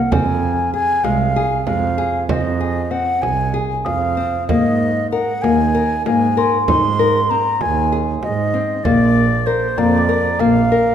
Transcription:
Already playing: flute F#5
0.11 double bass F2, nylon-string guitar C4, flute G#5, frame drum
0.43 frame drum
0.73 nylon-string guitar G#4, flute G#5, frame drum
1.04 double bass C2, nylon-string guitar G#3, flute F5, frame drum
1.36 nylon-string guitar G#4
1.66 double bass F2, nylon-string guitar G#3, flute F5, frame drum
1.98 nylon-string guitar G#4, frame drum
2.29 double bass F2, nylon-string guitar C4, flute D#5, frame drum
2.60 nylon-string guitar G#4, frame drum
2.91 nylon-string guitar C4, flute F#5
3.22 double bass C2, flute G#5, frame drum
3.54 nylon-string guitar G#4
3.85 double bass F2, flute F5, glockenspiel D#6, frame drum
4.17 nylon-string guitar C4, frame drum
4.48 double bass G#2, nylon-string guitar A#3, flute D#5, frame drum
4.81 frame drum
5.12 nylon-string guitar A#4, flute F#5, frame drum
5.42 double bass D#2, nylon-string guitar A#3, flute G#5, frame drum
5.75 nylon-string guitar A#4
6.06 double bass G#2, nylon-string guitar A#3, flute G#5, frame drum
6.37 nylon-string guitar A#4, glockenspiel C6, frame drum
6.68 double bass G#2, nylon-string guitar D#4, flute C6, frame drum
6.99 nylon-string guitar A#4, frame drum
7.30 nylon-string guitar C4, flute A#5, frame drum
7.61 double bass D#2, flute G#5, frame drum
7.92 nylon-string guitar G#4
8.22 double bass G#2, flute D#5, frame drum
8.54 nylon-string guitar C4, frame drum
8.84 double bass A#1, nylon-string guitar A#3, flute D5, frame drum
9.16 frame drum
9.46 nylon-string guitar A#4, flute C5, frame drum
9.78 double bass F2, nylon-string guitar A#3, flute D5, glockenspiel A#5, frame drum
9.99 glockenspiel D6
10.09 nylon-string guitar A#4
10.39 double bass A#1, nylon-string guitar A#3, flute F5, frame drum
10.71 nylon-string guitar A#4, frame drum

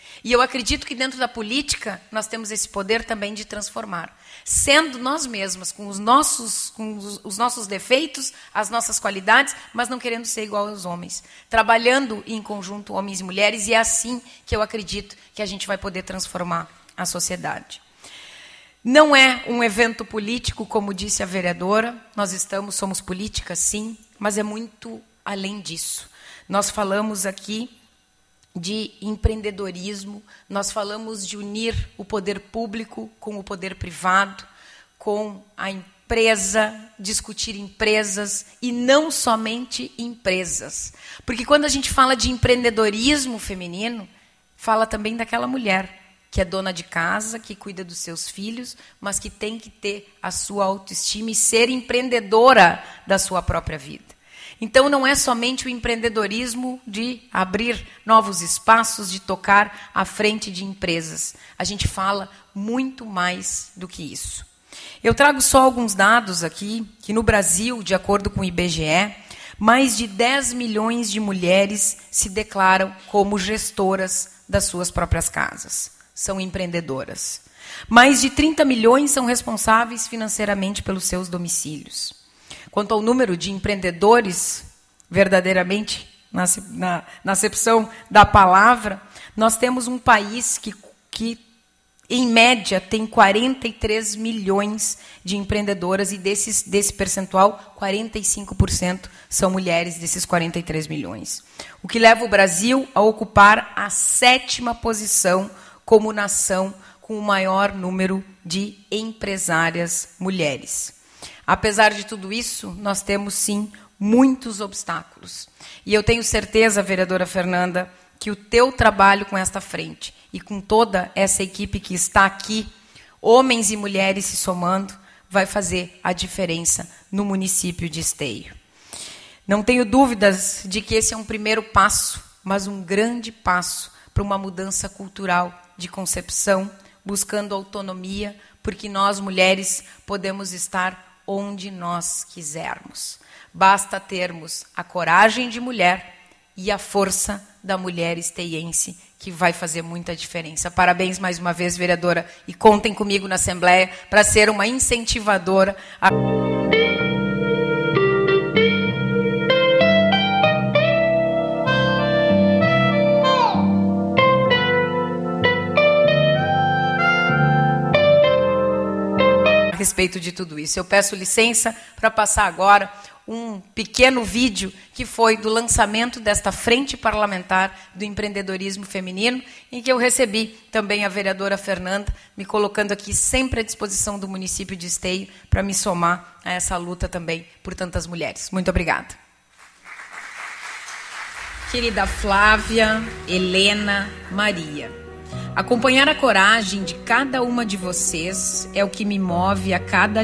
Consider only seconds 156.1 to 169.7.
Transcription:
Already playing: fingered electric bass C2, tonewheel organ G3 C4 D#4, electric slide guitar A4
156.68 fingered electric bass F2
156.73 electric slide guitar A#4
156.99 fingered electric bass C2, tonewheel organ D3 E3 A#4
157.93 fingered electric bass C2, electric slide guitar G4
158.28 electric slide guitar G4
158.55 fingered electric bass G2, electric slide guitar A#4
158.86 fingered electric bass C2
159.50 electric slide guitar C5
159.81 fingered electric bass G2, electric slide guitar E5
160.12 electric slide guitar G5
160.43 fingered electric bass C2, electric slide guitar D#5
160.73 fingered electric bass C2, tonewheel organ E3 A#3 D4, electric slide guitar E5
161.66 fingered electric bass C2, harmonica C5
161.99 harmonica D5
162.30 fingered electric bass G2
162.61 fingered electric bass C2, harmonica E5
162.69 electric slide guitar D5
162.91 harmonica D5
163.24 harmonica C5
163.54 fingered electric bass G2
164.17 fingered electric bass C2, electric slide guitar C5
164.45 fingered electric bass G1, tonewheel organ F3 B3 A4
164.51 electric slide guitar B4
165.41 fingered electric bass G1, electric slide guitar B4
165.77 electric slide guitar D5
166.04 fingered electric bass D2, electric slide guitar D#5
166.35 fingered electric bass G1, harmonica G5
166.98 harmonica F5
167.29 fingered electric bass D2, harmonica G5
167.91 fingered electric bass G1, electric slide guitar D5
168.21 fingered electric bass F1, tonewheel organ G3 D#4 A4, electric slide guitar C5
169.17 fingered electric bass F1, electric slide guitar C5
169.46 electric slide guitar D#5

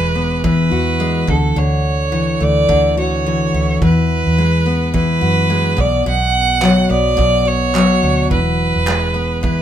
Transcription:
Already playing: fingered electric bass E1, steel-string acoustic guitar E3 G#3, violin B4
0.15 steel-string acoustic guitar B3
0.44 steel-string acoustic guitar E3, violin B4, kick
0.71 fingered electric bass E2, steel-string acoustic guitar F#4
1.00 steel-string acoustic guitar G#3
1.27 fingered electric bass D2, steel-string acoustic guitar D3, violin A4, kick
1.56 fingered electric bass D2, steel-string acoustic guitar D3, violin C#5
2.12 steel-string acoustic guitar E3
2.40 fingered electric bass D2, steel-string acoustic guitar A3, violin D5
2.69 fingered electric bass D2, steel-string acoustic guitar D3, kick
2.97 steel-string acoustic guitar F#4, violin C#5
3.26 steel-string acoustic guitar E3
3.54 fingered electric bass D2, steel-string acoustic guitar E4
3.82 fingered electric bass E2, steel-string acoustic guitar E3, violin B4, kick
4.27 fingered electric bass E2
4.38 steel-string acoustic guitar G#3
4.66 steel-string acoustic guitar B3
4.94 steel-string acoustic guitar E3, violin B4, kick
5.21 fingered electric bass F#2, steel-string acoustic guitar F#4
5.50 steel-string acoustic guitar G#3
5.77 fingered electric bass B1, steel-string acoustic guitar B2, violin D5, kick
6.06 fingered electric bass B1, steel-string acoustic guitar B2, violin F#5
6.62 steel-string acoustic guitar F#3, clap
6.90 fingered electric bass B1, steel-string acoustic guitar B3, violin D5
7.17 fingered electric bass B1, steel-string acoustic guitar B2, kick
7.45 steel-string acoustic guitar F#4, violin C#5
7.74 steel-string acoustic guitar F#3, clap
8.03 fingered electric bass D2, steel-string acoustic guitar D4
8.31 fingered electric bass E1, steel-string acoustic guitar E3, violin B4, kick
8.76 fingered electric bass E1
8.87 steel-string acoustic guitar G#3, clap
9.14 steel-string acoustic guitar B3
9.43 steel-string acoustic guitar E3, violin B4, kick

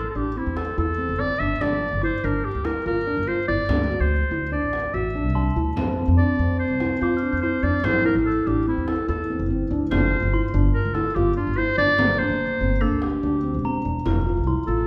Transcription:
Already playing: clarinet A4, glockenspiel C6
0.11 clarinet A4
0.15 upright bass A1, felt piano D4, clarinet G4
0.36 felt piano C4, clarinet E4, frame drum
0.46 upright bass E2
0.57 clarinet A4, frame drum
0.78 upright bass E2, felt piano E4, clarinet A4, frame drum
0.98 felt piano C4
1.09 upright bass G1
1.19 felt piano C4, clarinet D5, frame drum
1.40 upright bass G1, felt piano D4, clarinet E5
1.61 upright bass G1, felt piano D4, clarinet D5, frame drum
1.93 upright bass G1
2.02 felt piano E4, clarinet C5, glockenspiel D6, frame drum
2.24 upright bass G1, felt piano D4, clarinet A#4
2.45 clarinet G4, frame drum
2.55 upright bass D2
2.65 felt piano E4, clarinet A#4, frame drum
2.86 upright bass G1, felt piano F4, clarinet A#4, frame drum
3.07 felt piano D4
3.17 upright bass G1
3.27 felt piano F4, clarinet C5, frame drum
3.48 upright bass G1, felt piano E4, clarinet D5
3.69 upright bass D2, felt piano D4, frame drum
3.90 felt piano F#4
4.00 upright bass D2, clarinet C5
4.31 upright bass D2, felt piano E4, frame drum
4.52 felt piano D4, clarinet D5
4.62 upright bass A1
4.73 frame drum
4.94 upright bass A1, felt piano F#4, clarinet E5
5.15 felt piano D4
5.25 upright bass C2
5.35 felt piano D4, glockenspiel A5 C6
5.56 upright bass D2, felt piano E4, frame drum
5.76 upright bass F2, vibraphone C4, felt piano C4, frame drum
6.08 upright bass F2
6.18 felt piano D4, clarinet D5, frame drum
6.39 upright bass F2, felt piano C4
6.59 clarinet C5, frame drum
6.70 upright bass C2
6.80 felt piano E4, frame drum
7.01 upright bass F2, felt piano F4, clarinet C5, glockenspiel D6, frame drum
7.17 glockenspiel F6
7.22 felt piano D4
7.32 upright bass F2, glockenspiel G6
7.42 felt piano E4, clarinet C5, frame drum
7.63 upright bass F2, felt piano D4, clarinet D5
7.84 upright bass A1, felt piano C4, vibraphone E4, clarinet C5, frame drum
8.05 felt piano E4, clarinet A#4
8.15 upright bass A1
8.26 clarinet A4, frame drum
8.47 upright bass A1, felt piano D4, clarinet G4
8.66 felt piano C4, clarinet E4, frame drum
8.77 upright bass E2
8.88 clarinet A4, frame drum
9.08 upright bass E2, felt piano E4, clarinet A4, frame drum
9.30 felt piano C4
9.39 upright bass G1
9.50 felt piano C4, frame drum
9.71 upright bass D2, felt piano D4
9.91 upright bass G1, felt piano D4, vibraphone F4, clarinet C5, frame drum
10.22 upright bass G1
10.33 felt piano E4, glockenspiel C6, frame drum
10.54 upright bass G1, felt piano D4
10.74 clarinet A#4, frame drum
10.85 upright bass D2
10.94 felt piano E4, clarinet A4, frame drum
11.15 upright bass G1, felt piano F4, clarinet G4, frame drum
11.37 felt piano D4, clarinet F4
11.47 upright bass G1
11.57 felt piano E4, clarinet C5, frame drum
11.78 upright bass G1, felt piano D4, clarinet D5
11.98 upright bass G1, vibraphone A#3, felt piano C4, frame drum
12.19 felt piano D4, clarinet C5
12.30 upright bass G1
12.61 upright bass G1, felt piano C4
12.81 felt piano A#3, vibraphone D4, clarinet A4
12.92 upright bass D2
13.02 clarinet G4, frame drum
13.23 upright bass D2, felt piano D4, frame drum
13.43 felt piano C4, frame drum
13.54 upright bass E1
13.64 felt piano C4, glockenspiel A#5
13.85 upright bass E1, felt piano D4
14.05 upright bass F1, felt piano E4, vibraphone F4, frame drum
14.26 felt piano F4
14.37 upright bass C2
14.47 felt piano E4, glockenspiel C6
14.67 upright bass A1, felt piano F4, clarinet A4

